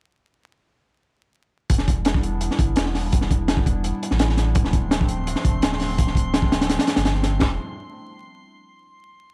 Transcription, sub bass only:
1.70 2.49 E1 loud
2.59 2.75 G1 medium
2.77 3.11 E1 medium
3.13 3.92 E1 loud
4.11 4.54 A1 loud
4.56 5.35 D1 loud
5.45 5.61 F1 medium
5.63 5.97 D1 medium
5.99 6.78 D1 loud
6.97 7.40 G1 medium
7.41 7.58 E1 loud

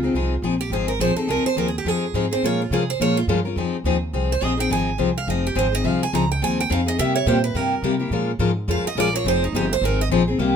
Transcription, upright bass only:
0.00 0.13 C#2 medium
0.14 0.42 C2 medium
0.42 0.70 A#1 medium
0.70 0.98 G#1 medium
1.00 1.15 A#1 medium
1.16 muted upright bass stroke soft
1.27 1.43 C2 medium
1.44 muted upright bass stroke soft
1.56 1.84 D#2 medium
1.85 2.13 F2 medium
2.14 2.41 G#2 medium
2.42 2.70 A#2 medium
2.71 2.98 C3 medium
3.00 3.27 A#2 medium
3.27 3.55 G2 medium
3.56 3.84 F2 medium
3.84 4.12 D#2 medium
4.13 4.41 C2 medium
4.42 4.69 A#1 medium
4.70 4.98 G#1 medium
4.99 5.26 C2 medium
5.27 5.55 F1 medium
5.56 5.83 G#1 medium
5.84 6.12 C2 medium
6.13 6.40 C#2 medium
6.42 6.69 D#2 medium
6.70 6.98 F2 medium
6.99 7.26 C3 medium
7.26 7.54 A#2 medium
7.55 7.82 G2 medium
7.82 8.10 C3 medium
8.10 8.38 A#2 medium
8.39 8.67 G#2 medium
8.68 8.83 F2 medium
8.84 muted upright bass stroke soft
8.95 9.24 A#1 medium
9.24 9.52 F1 medium
9.52 9.81 G1 medium
9.81 10.09 G#1 medium
10.10 10.38 A#1 medium
10.38 10.55 C2 medium

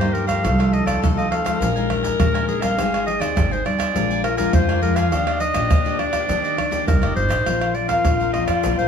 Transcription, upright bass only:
0.00 0.46 G2 medium
0.44 0.81 C2 loud
0.86 0.99 C2 medium
1.02 1.27 C2 medium
1.60 2.10 A#1 medium
2.20 2.78 A#1 medium
2.78 3.15 G#1 loud
3.20 3.33 D#2 medium
3.36 3.61 G#1 medium
3.95 4.44 A#1 medium
4.54 5.12 F2 medium
5.12 5.49 D#2 loud
5.54 5.67 A#1 medium
5.70 5.95 D#2 medium
6.29 6.79 D#3 medium
6.87 7.00 C2 medium
7.02 7.15 F1 medium
7.16 7.29 G1 medium
7.30 7.44 A#1 medium
7.46 7.96 A#1 medium
8.05 8.42 A#1 medium
8.48 8.61 F2 medium
8.64 8.76 A#1 medium
8.79 8.88 A#1 medium

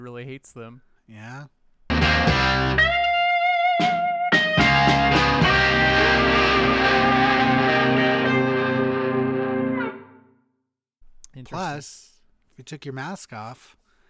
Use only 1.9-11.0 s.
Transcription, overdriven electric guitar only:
2.01 2.24 C3 medium
2.01 2.25 A#3 medium
2.27 2.70 C3 medium
2.27 2.71 G3 medium
4.58 5.06 C#3 medium
4.58 5.06 G#3 medium
5.11 5.38 C#3 medium
5.11 5.38 B3 medium
5.40 9.85 C3 medium
5.40 9.87 A#3 loud
5.40 9.88 D#4 loud
5.40 9.89 G4 loud

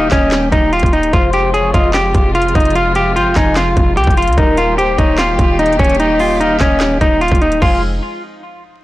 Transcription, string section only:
0.00 1.10 D#3 medium
0.00 1.10 G3 medium
0.00 1.10 A#3 medium
0.00 1.10 G4 medium
1.13 4.34 C3 medium
1.13 4.34 F3 medium
1.13 4.34 G#3 medium
1.13 4.34 F4 medium
4.38 7.59 D#3 medium
4.38 7.59 G3 medium
4.38 7.59 A#3 medium
4.38 7.59 G4 loud
7.62 7.81 F3 medium
7.62 7.81 G#3 medium
7.62 7.81 C4 medium
7.62 7.81 G#4 medium

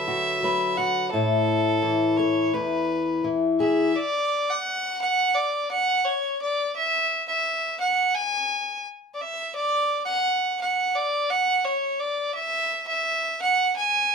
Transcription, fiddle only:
0.00 0.78 E5 medium
0.77 1.11 F#5 medium
1.11 2.19 A4 medium
2.17 2.55 C#5 medium
2.54 3.24 B4 medium
3.61 3.98 E5 medium
3.96 4.52 D5 medium
4.50 5.01 F#5 medium
5.01 5.37 F#5 medium
5.35 5.70 D5 medium
5.71 6.07 F#5 medium
6.05 6.41 C#5 medium
6.42 6.74 D5 medium
6.76 7.25 E5 medium
7.28 7.77 E5 medium
7.81 8.17 F#5 medium
8.15 8.86 G#5 loud
9.14 9.23 D5 medium
9.21 9.54 E5 medium
9.55 10.05 D5 loud
10.05 10.56 F#5 medium
10.61 10.97 F#5 medium
10.95 11.32 D5 medium
11.30 11.66 F#5 medium
11.64 12.01 C#5 medium
12.00 12.34 D5 medium
12.34 12.85 E5 loud
12.88 13.38 E5 medium
13.42 13.75 F#5 medium
13.77 14.14 G#5 medium

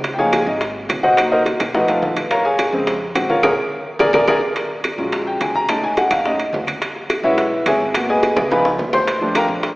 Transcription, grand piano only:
0.14 0.37 F3 medium
0.14 0.16 G5 medium
0.19 0.38 A#3 medium
0.19 0.38 D#4 medium
0.19 0.45 G#4 medium
0.19 0.45 C#5 medium
0.19 0.45 F5 medium
0.19 0.45 G#5 loud
0.48 0.61 D#4 medium
0.48 0.61 D#5 medium
1.03 1.30 F#4 medium
1.03 1.30 C5 medium
1.03 1.30 D#5 medium
1.03 1.30 F#5 loud
1.17 1.58 F#3 medium
1.17 1.58 A#3 soft
1.17 1.30 D#4 soft
1.32 1.40 D#4 medium
1.32 1.41 A#4 medium
1.32 1.41 C5 medium
1.32 1.40 D#5 medium
1.74 2.14 F3 medium
1.74 2.15 A3 medium
1.74 2.15 D#4 medium
1.74 1.89 F#4 medium
1.74 1.88 B4 medium
1.74 1.88 D#5 medium
1.74 1.88 F#5 medium
1.89 2.28 F4 medium
1.89 2.28 A4 medium
1.89 2.28 B4 medium
1.89 2.28 F5 medium
2.31 2.45 A#4 medium
2.31 2.44 C#5 medium
2.31 2.44 F5 medium
2.31 2.44 A#5 medium
2.45 2.84 G#4 medium
2.45 2.84 C#5 medium
2.45 2.84 F5 medium
2.45 2.84 G#5 medium
2.73 2.92 C#3 medium
2.73 2.92 G#3 medium
2.73 2.92 C4 medium
3.15 3.28 C#3 soft
3.15 3.28 G#3 soft
3.15 3.28 C4 medium
3.15 3.29 F#4 medium
3.15 3.29 F#5 medium
3.30 3.43 F4 medium
3.30 3.42 A#4 medium
3.30 3.42 C#5 medium
3.30 3.43 F5 medium
3.43 3.52 G#4 medium
3.43 3.52 A#4 medium
3.43 3.52 C#5 medium
4.00 4.09 G#4 loud
4.00 4.09 A#4 loud
4.00 4.09 D5 loud
4.14 4.23 G#4 medium
4.14 4.23 A#4 loud
4.14 4.23 D5 loud
4.28 4.37 G#4 loud
4.28 4.37 A#4 loud
4.28 4.37 D5 loud
4.99 5.66 F#3 medium
4.99 5.66 G#3 soft
4.99 5.66 C#4 medium
4.99 5.66 F4 medium
5.27 5.41 G5 medium
5.41 5.55 G#5 medium
5.55 5.69 A#5 loud
5.69 6.25 A3 soft
5.69 6.25 C#4 soft
5.69 6.26 D#4 medium
5.69 5.83 A5 medium
5.84 5.97 G#5 loud
5.98 6.11 F#5 loud
6.12 6.25 F5 medium
6.26 6.38 A3 soft
6.26 6.39 C#4 soft
6.26 6.39 D#4 medium
6.26 6.52 D#5 medium
7.23 7.43 G#3 medium
7.23 7.43 C#4 medium
7.23 7.63 E4 medium
7.23 7.43 F#4 medium
7.23 7.64 B4 medium
7.23 7.64 C#5 medium
7.23 7.63 E5 medium
7.67 7.81 G#4 medium
7.67 7.81 C#5 medium
7.67 7.81 E5 medium
7.67 7.80 G#5 medium
7.95 8.35 A#3 soft
7.95 8.35 B3 soft
7.95 8.36 F#4 medium
8.10 8.49 G#4 medium
8.10 8.48 B4 medium
8.10 8.49 D#5 medium
8.10 8.48 G#5 medium
8.51 8.69 F3 medium
8.51 8.70 B3 medium
8.51 8.70 D#4 medium
8.51 8.65 B4 medium
8.51 8.65 F5 medium
8.51 8.65 G#5 medium
8.51 8.65 B5 medium
8.94 9.33 C5 medium
8.94 9.33 C6 loud
9.21 9.76 F3 medium
9.21 9.76 G3 medium
9.21 9.76 A3 medium
9.21 9.76 D4 medium
9.36 9.44 A#4 medium
9.36 9.45 F5 medium
9.36 9.44 G5 medium
9.36 9.44 A#5 loud

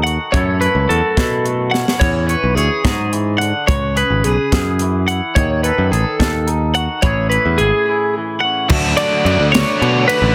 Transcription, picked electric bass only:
0.00 0.17 D#2 medium
0.33 0.67 F#2 medium
0.75 0.86 C#2 medium
0.89 1.00 E2 medium
1.17 1.84 B2 medium
2.01 2.34 E2 medium
2.44 2.54 B1 medium
2.56 2.68 D2 medium
2.84 3.52 G#2 medium
3.68 4.02 C#2 medium
4.10 4.22 G#1 medium
4.25 4.36 B1 medium
4.52 5.19 F#2 medium
5.37 5.70 D#2 medium
5.78 5.89 F#2 medium
5.92 6.03 A1 medium
6.19 6.86 D#2 medium
7.03 7.37 A1 medium
7.45 7.57 E2 medium
7.59 7.71 G#1 medium
8.70 8.93 D2 loud
9.25 9.37 F#2 medium
9.40 9.62 D2 medium
9.82 10.04 B2 medium
10.22 10.35 A1 medium

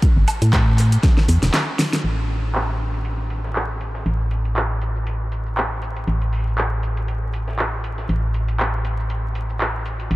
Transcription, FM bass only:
0.17 0.24 G1 loud
0.42 0.98 A2 loud
1.29 1.38 E2 medium
1.43 1.50 E1 medium
2.04 4.04 A1 medium
4.06 6.05 A1 medium
6.08 8.07 A1 medium
8.09 10.09 A1 medium
10.11 10.16 A1 medium

